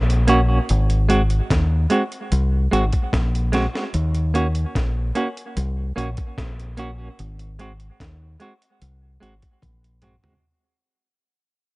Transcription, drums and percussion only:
0, 0, Header, 1, 2, 480
1, 0, Start_track
1, 0, Tempo, 811908
1, 407, Time_signature, 4, 2, 24, 8
1, 6951, End_track
2, 0, Start_track
2, 0, Title_t, "Drums"
2, 58, Note_on_c, 9, 42, 57
2, 118, Note_off_c, 9, 42, 0
2, 164, Note_on_c, 9, 42, 83
2, 223, Note_off_c, 9, 42, 0
2, 409, Note_on_c, 9, 42, 85
2, 468, Note_off_c, 9, 42, 0
2, 531, Note_on_c, 9, 42, 45
2, 590, Note_off_c, 9, 42, 0
2, 649, Note_on_c, 9, 42, 78
2, 708, Note_off_c, 9, 42, 0
2, 769, Note_on_c, 9, 42, 50
2, 828, Note_off_c, 9, 42, 0
2, 890, Note_on_c, 9, 36, 117
2, 892, Note_on_c, 9, 42, 89
2, 895, Note_on_c, 9, 38, 111
2, 949, Note_off_c, 9, 36, 0
2, 951, Note_off_c, 9, 42, 0
2, 954, Note_off_c, 9, 38, 0
2, 1124, Note_on_c, 9, 42, 65
2, 1183, Note_off_c, 9, 42, 0
2, 1252, Note_on_c, 9, 42, 48
2, 1312, Note_off_c, 9, 42, 0
2, 1370, Note_on_c, 9, 42, 90
2, 1429, Note_off_c, 9, 42, 0
2, 1615, Note_on_c, 9, 42, 79
2, 1674, Note_off_c, 9, 42, 0
2, 1730, Note_on_c, 9, 42, 56
2, 1734, Note_on_c, 9, 36, 69
2, 1789, Note_off_c, 9, 42, 0
2, 1793, Note_off_c, 9, 36, 0
2, 1851, Note_on_c, 9, 36, 112
2, 1854, Note_on_c, 9, 38, 117
2, 1855, Note_on_c, 9, 42, 87
2, 1910, Note_off_c, 9, 36, 0
2, 1914, Note_off_c, 9, 38, 0
2, 1914, Note_off_c, 9, 42, 0
2, 1981, Note_on_c, 9, 42, 53
2, 2040, Note_off_c, 9, 42, 0
2, 2087, Note_on_c, 9, 42, 81
2, 2097, Note_on_c, 9, 38, 69
2, 2146, Note_off_c, 9, 42, 0
2, 2156, Note_off_c, 9, 38, 0
2, 2219, Note_on_c, 9, 38, 69
2, 2278, Note_off_c, 9, 38, 0
2, 2329, Note_on_c, 9, 42, 81
2, 2388, Note_off_c, 9, 42, 0
2, 2451, Note_on_c, 9, 42, 44
2, 2510, Note_off_c, 9, 42, 0
2, 2571, Note_on_c, 9, 42, 68
2, 2631, Note_off_c, 9, 42, 0
2, 2689, Note_on_c, 9, 42, 48
2, 2749, Note_off_c, 9, 42, 0
2, 2811, Note_on_c, 9, 36, 105
2, 2813, Note_on_c, 9, 42, 82
2, 2817, Note_on_c, 9, 38, 109
2, 2870, Note_off_c, 9, 36, 0
2, 2873, Note_off_c, 9, 42, 0
2, 2876, Note_off_c, 9, 38, 0
2, 3047, Note_on_c, 9, 42, 63
2, 3106, Note_off_c, 9, 42, 0
2, 3176, Note_on_c, 9, 42, 47
2, 3235, Note_off_c, 9, 42, 0
2, 3292, Note_on_c, 9, 42, 96
2, 3351, Note_off_c, 9, 42, 0
2, 3535, Note_on_c, 9, 42, 73
2, 3594, Note_off_c, 9, 42, 0
2, 3648, Note_on_c, 9, 42, 60
2, 3654, Note_on_c, 9, 36, 70
2, 3707, Note_off_c, 9, 42, 0
2, 3713, Note_off_c, 9, 36, 0
2, 3771, Note_on_c, 9, 36, 107
2, 3774, Note_on_c, 9, 38, 104
2, 3774, Note_on_c, 9, 42, 86
2, 3830, Note_off_c, 9, 36, 0
2, 3833, Note_off_c, 9, 38, 0
2, 3833, Note_off_c, 9, 42, 0
2, 3899, Note_on_c, 9, 42, 52
2, 3958, Note_off_c, 9, 42, 0
2, 4005, Note_on_c, 9, 42, 85
2, 4064, Note_off_c, 9, 42, 0
2, 4251, Note_on_c, 9, 42, 79
2, 4310, Note_off_c, 9, 42, 0
2, 4371, Note_on_c, 9, 42, 45
2, 4430, Note_off_c, 9, 42, 0
2, 4490, Note_on_c, 9, 42, 75
2, 4549, Note_off_c, 9, 42, 0
2, 4610, Note_on_c, 9, 42, 44
2, 4669, Note_off_c, 9, 42, 0
2, 4731, Note_on_c, 9, 36, 108
2, 4734, Note_on_c, 9, 42, 82
2, 4737, Note_on_c, 9, 38, 109
2, 4790, Note_off_c, 9, 36, 0
2, 4793, Note_off_c, 9, 42, 0
2, 4797, Note_off_c, 9, 38, 0
2, 4967, Note_on_c, 9, 42, 65
2, 5026, Note_off_c, 9, 42, 0
2, 5096, Note_on_c, 9, 42, 53
2, 5155, Note_off_c, 9, 42, 0
2, 5212, Note_on_c, 9, 42, 101
2, 5271, Note_off_c, 9, 42, 0
2, 5455, Note_on_c, 9, 42, 77
2, 5515, Note_off_c, 9, 42, 0
2, 5572, Note_on_c, 9, 42, 60
2, 5575, Note_on_c, 9, 36, 61
2, 5631, Note_off_c, 9, 42, 0
2, 5634, Note_off_c, 9, 36, 0
2, 5689, Note_on_c, 9, 48, 57
2, 5691, Note_on_c, 9, 36, 103
2, 5694, Note_on_c, 9, 42, 96
2, 5748, Note_off_c, 9, 48, 0
2, 5750, Note_off_c, 9, 36, 0
2, 5753, Note_off_c, 9, 42, 0
2, 5819, Note_on_c, 9, 42, 51
2, 5878, Note_off_c, 9, 42, 0
2, 5922, Note_on_c, 9, 42, 82
2, 5927, Note_on_c, 9, 45, 94
2, 5981, Note_off_c, 9, 42, 0
2, 5986, Note_off_c, 9, 45, 0
2, 6052, Note_on_c, 9, 43, 83
2, 6111, Note_off_c, 9, 43, 0
2, 6951, End_track
0, 0, End_of_file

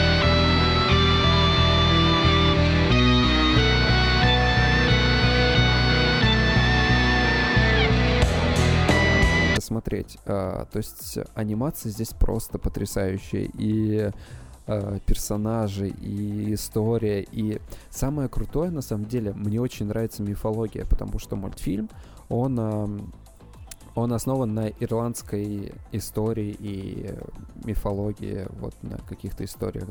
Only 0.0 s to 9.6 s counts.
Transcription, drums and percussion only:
0, 0, Header, 1, 2, 480
1, 0, Start_track
1, 0, Key_signature, 1, "minor"
1, 0, Tempo, 665927
1, 164, Time_signature, 4, 2, 24, 8
1, 6899, End_track
2, 0, Start_track
2, 0, Title_t, "Drums"
2, 5925, Note_on_c, 9, 36, 106
2, 5927, Note_on_c, 9, 42, 87
2, 5998, Note_off_c, 9, 36, 0
2, 5999, Note_off_c, 9, 42, 0
2, 6169, Note_on_c, 9, 42, 55
2, 6241, Note_off_c, 9, 42, 0
2, 6405, Note_on_c, 9, 42, 78
2, 6408, Note_on_c, 9, 38, 95
2, 6477, Note_off_c, 9, 42, 0
2, 6480, Note_off_c, 9, 38, 0
2, 6648, Note_on_c, 9, 36, 76
2, 6649, Note_on_c, 9, 42, 65
2, 6720, Note_off_c, 9, 36, 0
2, 6721, Note_off_c, 9, 42, 0
2, 6899, End_track
0, 0, End_of_file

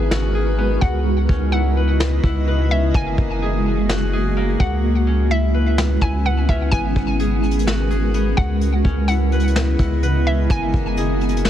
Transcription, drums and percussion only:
0, 0, Header, 1, 2, 480
1, 0, Start_track
1, 0, Tempo, 472441
1, 1071, Time_signature, 4, 2, 24, 8
1, 11678, End_track
2, 0, Start_track
2, 0, Title_t, "Drums"
2, 114, Note_on_c, 9, 38, 113
2, 216, Note_off_c, 9, 38, 0
2, 833, Note_on_c, 9, 36, 101
2, 934, Note_off_c, 9, 36, 0
2, 1312, Note_on_c, 9, 36, 92
2, 1414, Note_off_c, 9, 36, 0
2, 2034, Note_on_c, 9, 38, 116
2, 2136, Note_off_c, 9, 38, 0
2, 2271, Note_on_c, 9, 36, 90
2, 2373, Note_off_c, 9, 36, 0
2, 2991, Note_on_c, 9, 36, 122
2, 3093, Note_off_c, 9, 36, 0
2, 3232, Note_on_c, 9, 36, 91
2, 3334, Note_off_c, 9, 36, 0
2, 3956, Note_on_c, 9, 38, 116
2, 4058, Note_off_c, 9, 38, 0
2, 4673, Note_on_c, 9, 36, 103
2, 4775, Note_off_c, 9, 36, 0
2, 5874, Note_on_c, 9, 38, 116
2, 5975, Note_off_c, 9, 38, 0
2, 6111, Note_on_c, 9, 36, 90
2, 6213, Note_off_c, 9, 36, 0
2, 6592, Note_on_c, 9, 36, 100
2, 6694, Note_off_c, 9, 36, 0
2, 6830, Note_on_c, 9, 42, 81
2, 6831, Note_on_c, 9, 36, 119
2, 6932, Note_off_c, 9, 36, 0
2, 6932, Note_off_c, 9, 42, 0
2, 7071, Note_on_c, 9, 36, 89
2, 7173, Note_off_c, 9, 36, 0
2, 7309, Note_on_c, 9, 42, 76
2, 7411, Note_off_c, 9, 42, 0
2, 7551, Note_on_c, 9, 42, 52
2, 7632, Note_off_c, 9, 42, 0
2, 7632, Note_on_c, 9, 42, 67
2, 7712, Note_off_c, 9, 42, 0
2, 7712, Note_on_c, 9, 42, 81
2, 7796, Note_on_c, 9, 38, 111
2, 7813, Note_off_c, 9, 42, 0
2, 7898, Note_off_c, 9, 38, 0
2, 8032, Note_on_c, 9, 42, 63
2, 8134, Note_off_c, 9, 42, 0
2, 8271, Note_on_c, 9, 42, 67
2, 8373, Note_off_c, 9, 42, 0
2, 8511, Note_on_c, 9, 36, 96
2, 8613, Note_off_c, 9, 36, 0
2, 8749, Note_on_c, 9, 42, 80
2, 8851, Note_off_c, 9, 42, 0
2, 8990, Note_on_c, 9, 36, 91
2, 9092, Note_off_c, 9, 36, 0
2, 9226, Note_on_c, 9, 42, 75
2, 9328, Note_off_c, 9, 42, 0
2, 9468, Note_on_c, 9, 42, 48
2, 9548, Note_off_c, 9, 42, 0
2, 9548, Note_on_c, 9, 42, 65
2, 9628, Note_off_c, 9, 42, 0
2, 9628, Note_on_c, 9, 42, 81
2, 9709, Note_off_c, 9, 42, 0
2, 9709, Note_on_c, 9, 42, 75
2, 9711, Note_on_c, 9, 38, 120
2, 9811, Note_off_c, 9, 42, 0
2, 9813, Note_off_c, 9, 38, 0
2, 9948, Note_on_c, 9, 42, 64
2, 9949, Note_on_c, 9, 36, 88
2, 10050, Note_off_c, 9, 36, 0
2, 10050, Note_off_c, 9, 42, 0
2, 10188, Note_on_c, 9, 42, 68
2, 10289, Note_off_c, 9, 42, 0
2, 10667, Note_on_c, 9, 42, 80
2, 10668, Note_on_c, 9, 36, 121
2, 10769, Note_off_c, 9, 42, 0
2, 10770, Note_off_c, 9, 36, 0
2, 10909, Note_on_c, 9, 36, 88
2, 11011, Note_off_c, 9, 36, 0
2, 11147, Note_on_c, 9, 42, 74
2, 11248, Note_off_c, 9, 42, 0
2, 11388, Note_on_c, 9, 42, 50
2, 11469, Note_off_c, 9, 42, 0
2, 11469, Note_on_c, 9, 42, 69
2, 11549, Note_off_c, 9, 42, 0
2, 11549, Note_on_c, 9, 42, 81
2, 11631, Note_off_c, 9, 42, 0
2, 11631, Note_on_c, 9, 42, 76
2, 11633, Note_on_c, 9, 38, 113
2, 11678, Note_off_c, 9, 38, 0
2, 11678, Note_off_c, 9, 42, 0
2, 11678, End_track
0, 0, End_of_file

